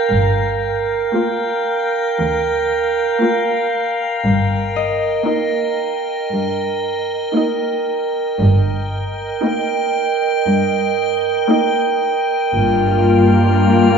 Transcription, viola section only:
1.14 1.93 A#3 soft
1.14 1.94 F4 soft
3.22 4.01 A#3 soft
3.22 4.01 F4 soft
5.27 6.07 A#3 soft
5.27 6.07 D#4 soft
7.36 8.15 A#3 soft
7.36 8.15 D#4 soft
9.42 10.21 A#3 soft
9.42 10.21 D#4 soft
11.49 12.28 A#3 soft
11.49 12.28 D#4 soft
12.54 13.97 A#3 medium
12.54 13.97 F4 medium

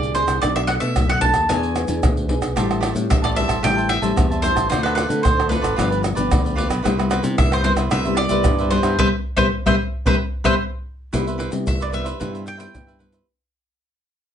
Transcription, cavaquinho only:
2.56 2.68 G4 medium
2.56 2.69 C5 medium
2.56 2.69 E5 medium
2.56 2.68 A5 medium
2.69 2.80 C5 soft
2.69 2.81 E5 soft
2.69 2.81 A5 soft
2.81 2.92 G4 medium
2.81 2.92 C5 medium
2.81 2.93 E5 medium
2.81 2.93 A5 medium
2.93 muted cavaquinho stroke soft
3.22 3.34 C5 soft
3.22 3.35 E5 soft
3.22 3.35 A5 soft
3.35 3.48 G4 soft
3.35 3.48 C5 soft
3.35 3.48 E5 medium
3.35 3.47 A5 soft
3.48 3.62 C5 medium
3.48 3.62 E5 medium
3.48 3.61 A5 medium
3.63 3.75 G4 medium
3.63 3.76 C5 medium
3.63 3.76 E5 medium
3.63 3.75 A5 medium
3.76 3.88 C5 soft
3.76 3.88 E5 soft
3.76 3.88 A5 soft
3.88 muted cavaquinho stroke soft
4.02 4.29 C5 medium
4.02 4.29 E5 medium
4.02 4.29 A5 medium
4.31 4.42 C5 soft
4.31 4.43 E5 soft
4.31 4.43 A5 soft
4.43 4.56 G4 medium
4.43 4.55 C5 medium
4.43 4.55 E5 medium
4.43 4.54 A5 medium
4.55 4.69 C5 soft
4.55 4.69 E5 soft
4.55 4.69 A5 medium
4.70 4.82 F4 medium
4.70 4.83 A4 medium
4.70 4.83 C5 medium
4.70 4.82 D5 medium
4.83 4.94 A4 soft
4.83 4.95 C5 soft
4.83 4.95 D5 medium
4.95 5.07 F4 medium
4.95 5.07 A4 medium
4.95 5.07 C5 medium
4.95 5.07 D5 medium
5.08 muted cavaquinho stroke soft
5.37 5.49 A4 soft
5.37 5.49 C5 soft
5.37 5.49 D5 soft
5.49 5.62 F4 soft
5.49 5.62 A4 medium
5.49 5.61 C5 medium
5.49 5.60 D5 medium
5.61 5.76 A4 medium
5.61 5.76 C5 medium
5.61 5.75 D5 medium
5.76 5.89 F4 medium
5.76 5.89 G4 medium
5.76 5.90 B4 medium
5.76 5.89 D5 medium
5.90 6.02 G4 soft
5.90 6.02 B4 soft
5.90 6.02 D5 medium
6.03 muted cavaquinho stroke soft
6.15 6.43 G4 medium
6.15 6.43 B4 medium
6.15 6.42 D5 medium
6.44 6.55 G4 soft
6.44 6.56 B4 medium
6.44 6.56 D5 soft
6.55 6.69 F4 medium
6.55 6.69 G4 medium
6.55 6.68 B4 medium
6.55 6.67 D5 medium
6.68 6.83 G4 soft
6.68 6.83 B4 medium
6.68 6.82 D5 medium
6.83 6.96 E4 medium
6.83 6.97 B4 medium
6.83 6.97 C5 medium
6.83 6.96 E5 medium
6.97 7.09 B4 soft
6.97 7.10 C5 soft
6.97 7.10 E5 medium
7.10 7.22 E4 medium
7.10 7.23 B4 medium
7.10 7.23 C5 medium
7.10 7.23 E5 medium
7.24 muted cavaquinho stroke soft
7.52 7.63 B4 soft
7.52 7.63 C5 soft
7.52 7.64 E5 soft
7.63 7.77 E4 medium
7.63 7.77 B4 medium
7.63 7.76 C5 medium
7.63 7.75 E5 medium
7.76 7.90 B4 medium
7.76 7.90 C5 medium
7.76 7.90 E5 medium
7.91 8.04 E4 medium
7.91 8.04 B4 medium
7.91 8.04 C5 medium
7.91 8.04 E5 medium
8.05 8.17 B4 soft
8.05 8.17 C5 soft
8.05 8.17 E5 medium
8.17 muted cavaquinho stroke soft
8.30 8.57 B4 medium
8.30 8.57 C5 medium
8.30 8.57 E5 medium
8.59 8.71 B4 soft
8.59 8.71 C5 medium
8.59 8.71 E5 soft
8.71 8.84 E4 medium
8.71 8.84 B4 medium
8.71 8.83 C5 medium
8.71 8.82 E5 medium
8.83 8.97 B4 soft
8.83 8.97 C5 medium
8.83 8.97 E5 medium
8.99 9.08 B4 medium
8.99 9.08 C5 loud
8.99 9.08 E5 medium
9.37 9.46 B4 loud
9.37 9.46 C5 medium
9.37 9.46 E5 medium
9.66 9.74 B4 medium
9.66 9.75 C5 medium
9.66 9.74 E5 medium
10.06 10.15 B4 medium
10.06 10.15 C5 loud
10.06 10.15 E5 medium
10.44 10.53 B4 loud
10.44 10.54 C5 loud
10.44 10.54 E5 medium
11.13 11.25 E4 medium
11.13 11.25 B4 medium
11.13 11.25 C5 medium
11.13 11.26 E5 medium
11.27 11.38 B4 soft
11.27 11.38 C5 soft
11.27 11.39 E5 medium
11.38 11.50 E4 medium
11.38 11.51 B4 medium
11.38 11.51 C5 medium
11.38 11.51 E5 medium
11.51 muted cavaquinho stroke soft
11.80 11.91 B4 soft
11.80 11.91 C5 soft
11.80 11.92 E5 soft
11.91 12.04 E4 soft
11.91 12.05 B4 soft
11.91 12.04 C5 medium
11.91 12.03 E5 soft
12.04 12.19 B4 medium
12.04 12.18 C5 medium
12.04 12.18 E5 medium
12.19 12.32 E4 medium
12.19 12.32 B4 medium
12.19 12.32 C5 medium
12.19 12.32 E5 medium
12.33 12.44 B4 soft
12.33 12.45 C5 soft
12.33 12.45 E5 soft
12.46 muted cavaquinho stroke soft
12.57 12.85 B4 medium
12.57 12.85 C5 medium
12.57 12.84 E5 medium
12.87 12.98 B4 soft
12.87 12.99 C5 soft
12.87 12.99 E5 soft
12.99 13.12 E4 medium
12.99 13.12 B4 medium
12.99 13.12 C5 medium
12.99 13.11 E5 medium
13.13 13.26 B4 soft
13.13 13.26 C5 soft
13.13 13.25 E5 soft

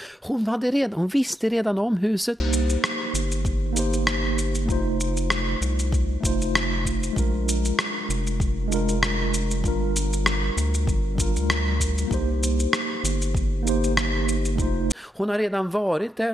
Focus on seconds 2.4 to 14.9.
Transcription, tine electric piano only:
2.40 3.71 A#3 medium
2.40 3.72 D#4 medium
2.40 3.73 G4 medium
2.40 3.74 C5 medium
3.73 4.64 A#3 medium
3.73 4.65 D#4 medium
3.77 4.66 G4 medium
3.77 4.67 C5 medium
4.66 6.18 A3 medium
4.66 6.20 D#4 medium
4.70 6.21 F4 medium
4.70 6.22 C5 medium
6.20 7.11 A3 medium
6.20 7.12 D#4 medium
6.24 7.13 F4 medium
6.24 7.14 C5 medium
7.13 8.66 G#3 medium
7.13 8.67 D4 medium
7.17 8.68 F4 medium
7.17 8.69 A#4 loud
8.68 9.59 G#3 medium
8.68 9.60 D4 medium
8.72 9.61 F4 medium
8.72 9.62 A#4 medium
9.61 11.14 G3 medium
9.61 11.15 D4 medium
9.66 11.16 F4 medium
9.66 11.17 A#4 medium
11.15 12.06 G3 medium
11.15 12.07 D4 medium
11.19 12.08 F4 medium
11.19 12.09 A#4 medium
12.07 13.61 A#3 medium
12.07 13.62 D#4 medium
12.12 13.63 G4 medium
12.12 13.64 C5 medium
13.63 14.54 A#3 medium
13.63 14.55 D#4 medium
13.67 14.56 G4 medium
13.67 14.57 C5 medium
14.56 14.92 A3 medium
14.56 14.92 D#4 medium
14.60 14.92 F4 medium
14.60 14.92 C5 medium

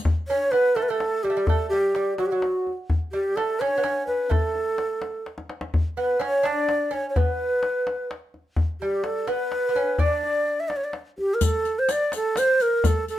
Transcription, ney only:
0.28 0.53 C#5 medium
0.51 0.77 B4 medium
0.75 0.84 A4 medium
0.83 0.91 B4 medium
0.89 1.25 A4 medium
1.23 1.48 G4 medium
1.47 1.69 A4 medium
1.69 2.14 G4 medium
2.19 2.27 F#4 medium
2.26 2.33 G4 medium
2.31 2.71 F#4 medium
3.12 3.38 G4 medium
3.36 3.62 A4 medium
3.60 4.06 C#5 medium
4.07 4.32 B4 medium
4.31 5.26 A4 medium
5.98 6.23 B4 medium
6.21 6.48 C#5 medium
6.46 6.95 D5 medium
6.93 7.09 C#5 medium
7.09 7.19 C#5 medium
7.17 8.11 B4 medium
8.81 9.06 G4 medium
9.04 9.30 A4 medium
9.28 10.01 B4 medium
10.00 10.61 D5 medium
10.60 10.70 E5 medium
10.68 10.78 D5 medium
10.76 10.86 C#5 medium
10.84 10.94 D5 medium
11.18 11.36 G4 medium
11.34 11.44 A#4 medium
11.43 11.80 A4 medium
11.79 11.93 C5 medium
11.91 12.14 D5 loud
12.16 12.40 A4 medium
12.38 12.63 C5 loud
12.62 12.88 A#4 medium
12.86 13.08 A4 medium
13.09 13.18 A4 medium

